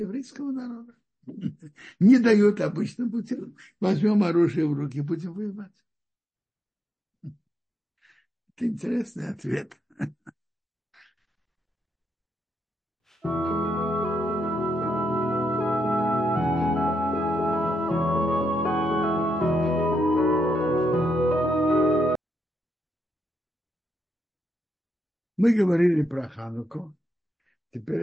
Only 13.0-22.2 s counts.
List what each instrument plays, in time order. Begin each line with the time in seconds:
13.24 felt piano E2, harp E3, clarinet E4, cor anglais E5, flute C#6
13.50 felt piano G#3
13.63 harp B3, clarinet G#4
13.77 felt piano B3
14.03 clarinet F#4, felt piano G#4, harp G#4, flute B5
14.30 felt piano G#3
14.42 harp B3, clarinet E4
14.55 felt piano B2
14.82 felt piano G#3, harp G#3, clarinet D#4, flute B5
15.07 felt piano B2
15.21 harp B3
15.32 felt piano B3
15.58 felt piano G#4, harp G#4, flute G#5
15.84 felt piano G#3
15.99 harp B3
16.11 felt piano B2
16.36 felt piano E2, harp E3, clarinet C#4, cor anglais F#5
16.62 felt piano G#3
16.76 harp C#4, cor anglais E5
16.88 felt piano C#4
17.13 clarinet E4, felt piano G#4, harp G#4, flute G#5
17.39 felt piano G#3
17.53 harp C#4, flute B5
17.65 felt piano E3
17.89 felt piano E2, harp E3, cor anglais C#5, flute C#6
18.15 felt piano G#3
18.27 harp G#3, cor anglais C#5
18.41 felt piano C#4
18.65 harp G#4, felt piano G#4, cor anglais F#5, flute C#6
18.91 felt piano G#3
19.03 harp C#4, cor anglais E5
19.16 felt piano E3
19.40 felt piano E2, harp E3, clarinet F#4, cor anglais D#5, flute B5
19.67 felt piano B3
19.77 harp D#4, clarinet G#4
19.92 felt piano D#4
20.15 felt piano F#4, clarinet A4, harp B4, cor anglais C#5
20.42 felt piano B3
20.54 harp F#4, clarinet B4
20.68 felt piano B2
20.93 felt piano E2, harp E3, cor anglais B4, flute D#6
21.19 felt piano B3
21.31 harp D#4, cor anglais D#5
21.44 felt piano D#4
21.69 felt piano F#4, clarinet G#4, harp B4
21.95 felt piano B3
22.08 clarinet F#4, harp F#4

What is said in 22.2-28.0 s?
Мы говорили про Хануку. Теперь